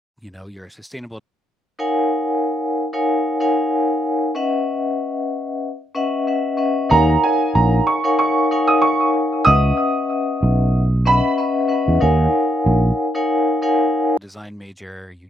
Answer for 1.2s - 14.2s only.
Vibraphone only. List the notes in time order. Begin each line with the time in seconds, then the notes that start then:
1.79 D#4 A#4 C#5 F5 F#5 G#5
2.93 D#4 A#4 C#5 F5 F#5 G#5
3.40 D#4 A#4 C#5 F5 F#5 G#5
4.35 C#4 B4 D#5 E5 F#5
5.95 C#4 B4 D#5 E5 F#5
6.27 C#4 B4 D#5 E5 F#5
6.57 C#4 B4 D#5 E5 F#5
6.90 D#4 A#4 C#5 F5 F#5 G#5
8.04 D#4 A#4 C#5 F5 F#5 G#5
8.51 D#4 A#4 C#5 F5 F#5 G#5
9.45 C#4 B4 D#5 E5 F#5
11.05 C#4 B4 D#5 E5 F#5
11.37 C#4 B4 D#5 E5 F#5
11.68 C#4 B4 D#5 E5 F#5
12.00 D#4 A#4 C#5 F5 F#5 G#5
13.15 D#4 A#4 C#5 F5 F#5 G#5
13.62 D#4 A#4 C#5 F5 F#5 G#5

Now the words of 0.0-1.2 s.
You know, you're a sustainable